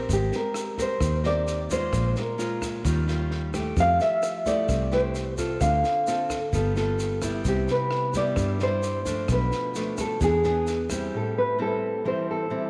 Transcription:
Already playing: nylon-string guitar C4 G4 A#4
0.09 fingered electric bass G#1, nylon-string guitar G#3 G4, kick, snare, shaker
0.32 nylon-string guitar A#4, snare, shaker
0.54 cross-stick, snare, shaker
0.78 nylon-string guitar C4 G4 A#4, kick, snare, shaker
0.82 nylon-string guitar C5
1.00 fingered electric bass D#2, nylon-string guitar D#3, kick, cross-stick, snare, shaker
1.24 nylon-string guitar C4 G4 A#4 D5, snare, shaker
1.47 snare, shaker
1.70 nylon-string guitar G#3 C#4 F4 C5, kick, snare, shaker
1.93 fingered electric bass A#1, nylon-string guitar A#2, kick, cross-stick, snare, shaker
2.16 nylon-string guitar A#4, snare, shaker
2.38 nylon-string guitar G#3 C#4 F4, snare, shaker
2.62 kick, cross-stick, snare, shaker
2.84 fingered electric bass D#2, nylon-string guitar D#3 G3 C#4 F4, kick, snare, shaker
3.08 nylon-string guitar G3 C#4 F4, snare, shaker
3.31 snare
3.54 nylon-string guitar A3 E4 G4, kick, cross-stick, snare, shaker
3.76 fingered electric bass F2, nylon-string guitar F3 F5, kick, snare, shaker
4.00 nylon-string guitar E5, snare, shaker
4.23 cross-stick, snare, shaker
4.46 nylon-string guitar A3 E4 G4 D5, kick, snare, shaker
4.68 fingered electric bass C2, nylon-string guitar C3, kick, cross-stick, snare, shaker
4.92 nylon-string guitar A3 E4 G4 C5, snare, shaker
5.15 snare, shaker
5.38 nylon-string guitar C4 F4 A4, kick, snare, shaker
5.61 fingered electric bass D2, nylon-string guitar D3 F5, kick, cross-stick, snare, shaker
5.84 snare, shaker
6.07 nylon-string guitar C4 F4 A4, snare, shaker
6.30 kick, cross-stick, snare, shaker
6.53 fingered electric bass G1, nylon-string guitar G3 B3 F4 A4, kick, snare, shaker
6.76 nylon-string guitar B3 F4 A4, snare, shaker
6.99 snare, shaker
7.22 nylon-string guitar G3 B3 E4, kick, cross-stick, snare, shaker
7.45 fingered electric bass C2, nylon-string guitar C3 G4, kick, snare, shaker
7.68 nylon-string guitar B4, snare, shaker
7.91 cross-stick, snare
8.14 nylon-string guitar G3 B3 E4 D5, kick, snare, shaker
8.36 fingered electric bass G2, nylon-string guitar G2, kick, cross-stick, snare, shaker
8.59 nylon-string guitar G3 E4 C5, snare, shaker
8.82 snare, shaker
9.05 nylon-string guitar F3 A3 D4, kick, snare, shaker
9.28 fingered electric bass B1, nylon-string guitar B2 B4, kick, cross-stick, snare, shaker
9.52 snare, shaker
9.75 nylon-string guitar F3 A3 D4, snare, shaker
9.98 nylon-string guitar A4, kick, cross-stick, snare, shaker
10.21 fingered electric bass E2, nylon-string guitar E3 B3 D4 G#4, kick, snare, shaker
10.44 nylon-string guitar B3 D4 G#4, snare, shaker
10.67 snare, shaker
10.90 nylon-string guitar G3 C4 E4, kick, cross-stick, snare, shaker
11.14 nylon-string guitar A2 A4
11.38 nylon-string guitar B4
11.59 nylon-string guitar G3 C4 E4 A4
12.05 nylon-string guitar E3 G3 C4 E4 C5
12.31 nylon-string guitar A4
12.50 nylon-string guitar G3 C4 E4

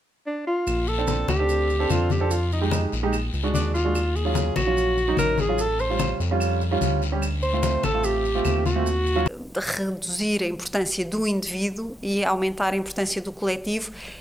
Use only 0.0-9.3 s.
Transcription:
0.27 alto saxophone D4
0.47 alto saxophone F4
0.67 analog synth bass A#1, high conga, long guiro, claves, maracas
0.87 alto saxophone A4, high conga, maracas
0.98 grand piano C4 D4 A4
1.07 high conga, short guiro, maracas
1.28 analog synth bass D2, alto saxophone G4, high conga, short guiro, claves, maracas
1.39 grand piano C4 D4 A4
1.49 high conga, long guiro, maracas
1.69 high conga, maracas
1.79 grand piano C4 D4 A4
1.90 analog synth bass F2, alto saxophone F4, high conga, short guiro, claves, maracas
2.10 alto saxophone G4, high conga, short guiro, maracas
2.20 grand piano C4 D4 A4
2.31 alto saxophone F4, high conga, long guiro, maracas
2.51 alto saxophone D#4, high conga, maracas
2.61 grand piano G#3 D#4 G4
2.71 high conga, short guiro, claves, maracas
2.92 analog synth bass A#1, high conga, short guiro, maracas
3.03 grand piano G#3 D#4 G4
3.13 high conga, long guiro, claves, maracas
3.33 analog synth bass C#2, high conga, maracas
3.43 grand piano G#3 D4 F#4
3.54 analog synth bass D#2, alto saxophone D4, high conga, short guiro, maracas
3.74 alto saxophone F4, short guiro, maracas
3.85 grand piano G#3 D4 F#4
3.95 high conga, long guiro, claves, maracas
4.15 alto saxophone G#4, high conga, maracas
4.25 grand piano F#3 C#4 F4
4.35 high conga, short guiro, maracas
4.56 analog synth bass A#1, alto saxophone F#4, high conga, short guiro, claves, maracas
4.67 grand piano F#3 C#4 F4
4.76 high conga, long guiro, maracas
4.97 high conga, maracas
5.08 grand piano F#3 C#4 D#4
5.17 analog synth bass A1, alto saxophone A#4, high conga, short guiro, claves, maracas
5.38 alto saxophone G#4, high conga, short guiro, maracas
5.49 grand piano F#3 C#4 F4
5.58 alto saxophone A4, high conga, long guiro, maracas
5.79 alto saxophone C5, high conga, maracas
5.90 grand piano G3 C#4 F4
5.99 high conga, short guiro, claves, maracas
6.20 analog synth bass F2, high conga, short guiro, maracas
6.31 grand piano G3 C#4 F4
6.40 high conga, long guiro, claves, maracas
6.61 high conga, maracas
6.71 grand piano G3 C#4 F4
6.81 analog synth bass D2, high conga, short guiro, maracas
7.02 short guiro, maracas
7.12 grand piano G3 C#4 G4
7.22 high conga, long guiro, claves, maracas
7.42 alto saxophone C5, high conga, maracas
7.53 grand piano A3 C4 F4
7.63 high conga, short guiro, maracas
7.83 analog synth bass A1, alto saxophone A4, high conga, short guiro, claves, maracas
7.94 grand piano A3 C4 F4
8.04 alto saxophone G4, high conga, long guiro, maracas
8.25 high conga, maracas
8.35 grand piano A3 C4 F4
8.45 analog synth bass D#2, high conga, short guiro, claves, maracas
8.66 alto saxophone F#4, high conga, short guiro, maracas
8.76 grand piano A3 C4 F4
8.86 high conga, long guiro, maracas
9.06 high conga, maracas
9.16 grand piano F#3 C#4 F4

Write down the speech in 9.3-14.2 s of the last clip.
reduzir a importância do indivíduo e aumentar a importância do coletivo